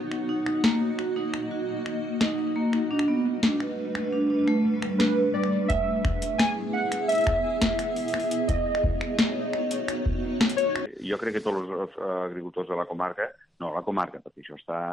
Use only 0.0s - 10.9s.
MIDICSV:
0, 0, Header, 1, 6, 480
1, 0, Start_track
1, 0, Tempo, 697674
1, 80, Time_signature, 4, 2, 24, 8
1, 7470, End_track
2, 0, Start_track
2, 0, Title_t, "Synth keys"
2, 0, Program_c, 0, 88
2, 3430, Note_on_c, 0, 71, 84
2, 3671, Note_on_c, 0, 74, 83
2, 3682, Note_off_c, 0, 71, 0
2, 3899, Note_off_c, 0, 74, 0
2, 3910, Note_on_c, 0, 76, 98
2, 4391, Note_on_c, 0, 80, 107
2, 4410, Note_off_c, 0, 76, 0
2, 4487, Note_off_c, 0, 80, 0
2, 4631, Note_on_c, 0, 78, 91
2, 4858, Note_off_c, 0, 78, 0
2, 4871, Note_on_c, 0, 76, 102
2, 5832, Note_on_c, 0, 75, 84
2, 5864, Note_off_c, 0, 76, 0
2, 6769, Note_off_c, 0, 75, 0
2, 7269, Note_on_c, 0, 73, 108
2, 7470, Note_off_c, 0, 73, 0
2, 7470, End_track
3, 0, Start_track
3, 0, Title_t, "Synth texture"
3, 0, Program_c, 1, 99
3, 0, Note_on_c, 1, 66, 77
3, 0, Note_on_c, 1, 78, 80
3, 3930, Note_off_c, 1, 78, 0
3, 3931, Note_off_c, 1, 66, 0
3, 7470, End_track
4, 0, Start_track
4, 0, Title_t, "Ambient pad"
4, 0, Program_c, 2, 92
4, 0, Note_on_c, 2, 63, 67
4, 0, Note_on_c, 2, 66, 66
4, 79, Note_on_c, 2, 75, 78
4, 80, Note_on_c, 2, 58, 75
4, 1972, Note_off_c, 2, 66, 0
4, 1973, Note_off_c, 2, 63, 0
4, 1980, Note_off_c, 2, 75, 0
4, 1981, Note_off_c, 2, 58, 0
4, 2000, Note_on_c, 2, 55, 69
4, 2000, Note_on_c, 2, 57, 76
4, 2000, Note_on_c, 2, 62, 68
4, 2000, Note_on_c, 2, 71, 84
4, 3901, Note_off_c, 2, 55, 0
4, 3901, Note_off_c, 2, 57, 0
4, 3901, Note_off_c, 2, 62, 0
4, 3901, Note_off_c, 2, 71, 0
4, 3919, Note_on_c, 2, 59, 79
4, 3919, Note_on_c, 2, 64, 70
4, 3919, Note_on_c, 2, 68, 70
4, 3919, Note_on_c, 2, 76, 88
4, 5820, Note_off_c, 2, 64, 0
4, 5820, Note_off_c, 2, 68, 0
4, 5820, Note_off_c, 2, 76, 0
4, 5839, Note_on_c, 2, 63, 74
4, 5839, Note_on_c, 2, 66, 72
4, 5840, Note_on_c, 2, 73, 83
4, 7470, Note_off_c, 2, 59, 0
4, 7470, Note_off_c, 2, 63, 0
4, 7470, Note_off_c, 2, 66, 0
4, 7470, Note_off_c, 2, 73, 0
4, 7470, End_track
5, 0, Start_track
5, 0, Title_t, "Vibraphone"
5, 0, Program_c, 3, 11
5, 200, Note_on_c, 3, 63, 92
5, 253, Note_off_c, 3, 63, 0
5, 320, Note_on_c, 3, 63, 69
5, 409, Note_off_c, 3, 63, 0
5, 440, Note_on_c, 3, 58, 86
5, 554, Note_off_c, 3, 58, 0
5, 560, Note_on_c, 3, 63, 71
5, 648, Note_off_c, 3, 63, 0
5, 680, Note_on_c, 3, 66, 88
5, 733, Note_off_c, 3, 66, 0
5, 800, Note_on_c, 3, 63, 93
5, 888, Note_off_c, 3, 63, 0
5, 1040, Note_on_c, 3, 66, 75
5, 1128, Note_off_c, 3, 66, 0
5, 1520, Note_on_c, 3, 63, 88
5, 1573, Note_off_c, 3, 63, 0
5, 1640, Note_on_c, 3, 63, 69
5, 1728, Note_off_c, 3, 63, 0
5, 1759, Note_on_c, 3, 58, 96
5, 1874, Note_off_c, 3, 58, 0
5, 1880, Note_on_c, 3, 63, 74
5, 1968, Note_off_c, 3, 63, 0
5, 2000, Note_on_c, 3, 62, 98
5, 2053, Note_off_c, 3, 62, 0
5, 2120, Note_on_c, 3, 59, 92
5, 2208, Note_off_c, 3, 59, 0
5, 2359, Note_on_c, 3, 62, 67
5, 2448, Note_off_c, 3, 62, 0
5, 2839, Note_on_c, 3, 62, 87
5, 2892, Note_off_c, 3, 62, 0
5, 2959, Note_on_c, 3, 62, 76
5, 3048, Note_off_c, 3, 62, 0
5, 3079, Note_on_c, 3, 57, 99
5, 3194, Note_off_c, 3, 57, 0
5, 3319, Note_on_c, 3, 55, 69
5, 3434, Note_off_c, 3, 55, 0
5, 3438, Note_on_c, 3, 62, 77
5, 3553, Note_off_c, 3, 62, 0
5, 3678, Note_on_c, 3, 55, 74
5, 3767, Note_off_c, 3, 55, 0
5, 7470, End_track
6, 0, Start_track
6, 0, Title_t, "Drums"
6, 79, Note_on_c, 9, 26, 44
6, 148, Note_off_c, 9, 26, 0
6, 319, Note_on_c, 9, 26, 67
6, 388, Note_off_c, 9, 26, 0
6, 439, Note_on_c, 9, 38, 111
6, 508, Note_off_c, 9, 38, 0
6, 679, Note_on_c, 9, 26, 50
6, 748, Note_off_c, 9, 26, 0
6, 919, Note_on_c, 9, 26, 69
6, 988, Note_off_c, 9, 26, 0
6, 1279, Note_on_c, 9, 26, 45
6, 1348, Note_off_c, 9, 26, 0
6, 1519, Note_on_c, 9, 26, 68
6, 1519, Note_on_c, 9, 38, 110
6, 1588, Note_off_c, 9, 26, 0
6, 1588, Note_off_c, 9, 38, 0
6, 1879, Note_on_c, 9, 26, 49
6, 1948, Note_off_c, 9, 26, 0
6, 2059, Note_on_c, 9, 26, 66
6, 2128, Note_off_c, 9, 26, 0
6, 2359, Note_on_c, 9, 38, 108
6, 2428, Note_off_c, 9, 38, 0
6, 2480, Note_on_c, 9, 26, 47
6, 2548, Note_off_c, 9, 26, 0
6, 2719, Note_on_c, 9, 26, 72
6, 2788, Note_off_c, 9, 26, 0
6, 3079, Note_on_c, 9, 26, 44
6, 3148, Note_off_c, 9, 26, 0
6, 3319, Note_on_c, 9, 26, 66
6, 3388, Note_off_c, 9, 26, 0
6, 3439, Note_on_c, 9, 38, 111
6, 3508, Note_off_c, 9, 38, 0
6, 3740, Note_on_c, 9, 26, 46
6, 3808, Note_off_c, 9, 26, 0
6, 3919, Note_on_c, 9, 42, 52
6, 3920, Note_on_c, 9, 36, 105
6, 3988, Note_off_c, 9, 36, 0
6, 3988, Note_off_c, 9, 42, 0
6, 4160, Note_on_c, 9, 26, 55
6, 4160, Note_on_c, 9, 36, 125
6, 4229, Note_off_c, 9, 26, 0
6, 4229, Note_off_c, 9, 36, 0
6, 4280, Note_on_c, 9, 42, 69
6, 4348, Note_off_c, 9, 42, 0
6, 4399, Note_on_c, 9, 26, 81
6, 4399, Note_on_c, 9, 38, 120
6, 4399, Note_on_c, 9, 46, 63
6, 4468, Note_off_c, 9, 26, 0
6, 4468, Note_off_c, 9, 38, 0
6, 4468, Note_off_c, 9, 46, 0
6, 4759, Note_on_c, 9, 26, 53
6, 4759, Note_on_c, 9, 42, 69
6, 4828, Note_off_c, 9, 26, 0
6, 4828, Note_off_c, 9, 42, 0
6, 4879, Note_on_c, 9, 42, 52
6, 4899, Note_off_c, 9, 42, 0
6, 4899, Note_on_c, 9, 42, 42
6, 4919, Note_off_c, 9, 42, 0
6, 4919, Note_on_c, 9, 42, 34
6, 4939, Note_off_c, 9, 42, 0
6, 4939, Note_on_c, 9, 42, 28
6, 4980, Note_off_c, 9, 42, 0
6, 4980, Note_on_c, 9, 42, 20
6, 5000, Note_on_c, 9, 26, 83
6, 5000, Note_on_c, 9, 36, 103
6, 5049, Note_off_c, 9, 42, 0
6, 5068, Note_off_c, 9, 36, 0
6, 5069, Note_off_c, 9, 26, 0
6, 5239, Note_on_c, 9, 38, 113
6, 5239, Note_on_c, 9, 42, 69
6, 5240, Note_on_c, 9, 36, 80
6, 5308, Note_off_c, 9, 36, 0
6, 5308, Note_off_c, 9, 38, 0
6, 5308, Note_off_c, 9, 42, 0
6, 5359, Note_on_c, 9, 26, 55
6, 5359, Note_on_c, 9, 42, 53
6, 5428, Note_off_c, 9, 26, 0
6, 5428, Note_off_c, 9, 42, 0
6, 5479, Note_on_c, 9, 46, 55
6, 5548, Note_off_c, 9, 46, 0
6, 5560, Note_on_c, 9, 46, 46
6, 5599, Note_on_c, 9, 26, 77
6, 5629, Note_off_c, 9, 46, 0
6, 5639, Note_on_c, 9, 46, 40
6, 5668, Note_off_c, 9, 26, 0
6, 5708, Note_off_c, 9, 46, 0
6, 5719, Note_on_c, 9, 42, 69
6, 5788, Note_off_c, 9, 42, 0
6, 5839, Note_on_c, 9, 42, 54
6, 5840, Note_on_c, 9, 36, 107
6, 5908, Note_off_c, 9, 42, 0
6, 5909, Note_off_c, 9, 36, 0
6, 6019, Note_on_c, 9, 26, 50
6, 6080, Note_on_c, 9, 36, 120
6, 6088, Note_off_c, 9, 26, 0
6, 6149, Note_off_c, 9, 36, 0
6, 6199, Note_on_c, 9, 26, 80
6, 6268, Note_off_c, 9, 26, 0
6, 6320, Note_on_c, 9, 38, 126
6, 6320, Note_on_c, 9, 42, 55
6, 6388, Note_off_c, 9, 38, 0
6, 6388, Note_off_c, 9, 42, 0
6, 6560, Note_on_c, 9, 26, 56
6, 6628, Note_off_c, 9, 26, 0
6, 6680, Note_on_c, 9, 42, 69
6, 6749, Note_off_c, 9, 42, 0
6, 6800, Note_on_c, 9, 26, 80
6, 6800, Note_on_c, 9, 42, 53
6, 6869, Note_off_c, 9, 26, 0
6, 6869, Note_off_c, 9, 42, 0
6, 6920, Note_on_c, 9, 36, 107
6, 6989, Note_off_c, 9, 36, 0
6, 7160, Note_on_c, 9, 26, 51
6, 7160, Note_on_c, 9, 38, 120
6, 7220, Note_on_c, 9, 42, 68
6, 7229, Note_off_c, 9, 26, 0
6, 7229, Note_off_c, 9, 38, 0
6, 7280, Note_off_c, 9, 42, 0
6, 7280, Note_on_c, 9, 42, 55
6, 7349, Note_off_c, 9, 42, 0
6, 7400, Note_on_c, 9, 26, 83
6, 7469, Note_off_c, 9, 26, 0
6, 7470, End_track
0, 0, End_of_file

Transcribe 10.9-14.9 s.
Jo crec que tots els agricultors de la comarca, no, la comarca, perquè això està,